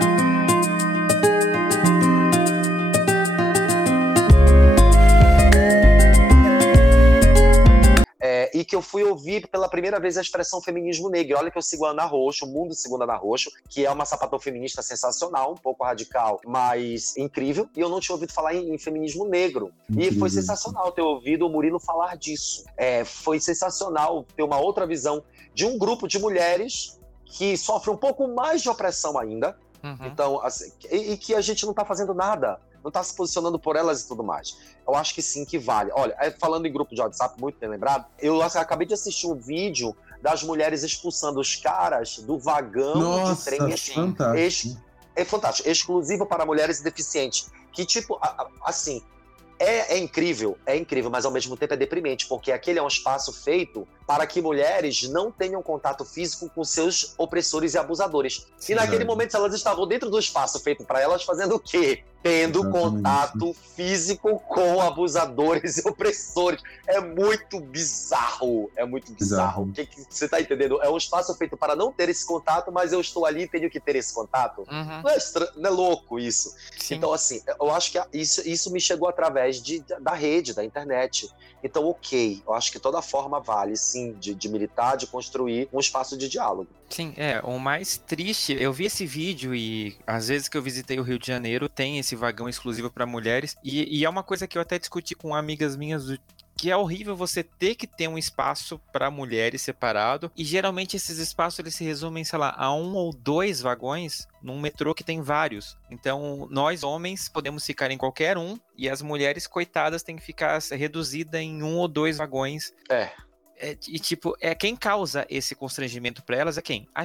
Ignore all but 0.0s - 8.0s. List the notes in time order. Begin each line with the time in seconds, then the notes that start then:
Already playing: F3 G#3 D#4 D#5 G5
0.01 F4, cabasa
0.18 C4, cabasa
0.48 F4, cabasa
0.63 cabasa
0.79 cabasa
1.09 D#5, cabasa
1.23 G#4, cabasa
1.41 cabasa
1.54 F4
1.70 G4, cabasa
1.83 F3 D#4 F4, cabasa
1.87 G4
2.01 C4, cabasa
2.32 F4, cabasa
2.46 cabasa
2.63 cabasa
2.94 D#5, cabasa
3.07 G4, cabasa
3.25 cabasa
3.38 F4
3.55 G4, cabasa
3.68 F4, cabasa
3.86 C4, cabasa
4.16 F4, cabasa
4.28 C#2 G#3 C#4 F4 C#5 C6, kick, cabasa
4.32 G#4
4.47 C4, cabasa
4.77 G#1 F4, cabasa
4.92 F5, cabasa
5.09 cabasa
5.20 C#2 G#3 F4, kick
5.24 C5
5.38 D#5, kick, cabasa
5.52 G#4 D5, finger snap, cabasa
5.65 D#5
5.70 cabasa
5.82 G#1 F4
5.99 G4, cabasa
6.13 F4, cabasa
6.30 C#2 C4, cabasa
6.44 D#5
6.48 C#5
6.60 F4, cabasa
6.73 A#1 A#3 C#4 G#4, kick, cabasa
6.77 C#5
6.92 cabasa
7.21 F1 D#5, cabasa
7.35 G#4, cabasa
7.53 cabasa
7.65 A#1 G#3 A#3 F4, kick
7.69 C5
7.83 G4, kick, cabasa
7.97 F4, finger snap, cabasa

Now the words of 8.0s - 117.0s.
é, e que eu fui ouvir pela primeira vez a expressão feminismo negro. Olha que eu sigo a Ana Roxo, o mundo segundo a Ana Roxo, que é uma sapatão feminista sensacional, um pouco radical, mas incrível. E eu não tinha ouvido falar em, em feminismo negro. Incrível. E foi sensacional ter ouvido o Murilo falar disso. É, foi sensacional ter uma outra visão de um grupo de mulheres que sofre um pouco mais de opressão ainda. Uhum. Então, assim, e, e que a gente não está fazendo nada não está se posicionando por elas e tudo mais. Eu acho que sim, que vale. Olha, é, falando em grupo de WhatsApp, muito bem lembrado, eu acabei de assistir um vídeo das mulheres expulsando os caras do vagão Nossa, de trem. Assim, fantástico. é fantástico. Exclusivo para mulheres deficientes. Que, tipo, assim, é, é, incrível, é incrível, mas ao mesmo tempo é deprimente, porque aquele é um espaço feito para que mulheres não tenham contato físico com seus opressores e abusadores. Sim, e naquele momento elas estavam dentro do espaço feito para elas fazendo o quê? Tendo Exatamente. contato físico com abusadores e opressores. É muito bizarro. É muito bizarro. O que, que, você está entendendo? É um espaço feito para não ter esse contato, mas eu estou ali e tenho que ter esse contato. Uhum. Não, é não, é louco isso. Sim. Então, assim, eu acho que isso, isso me chegou através de, da rede, da internet. Então, ok, eu acho que toda forma vale, sim, de, de militar, de construir um espaço de diálogo. Sim, é. O mais triste, eu vi esse vídeo e às vezes que eu visitei o Rio de Janeiro, tem esse vagão exclusivo para mulheres. E, e, é uma coisa que eu até discuti com amigas minhas do que é horrível você ter que ter um espaço para mulheres separado e geralmente esses espaços eles se resumem, sei lá, a um ou dois vagões num metrô que tem vários. Então, nós homens podemos ficar em qualquer um e as mulheres coitadas têm que ficar reduzida em um ou dois vagões. É. É, e tipo, é quem causa esse constrangimento para elas é quem? A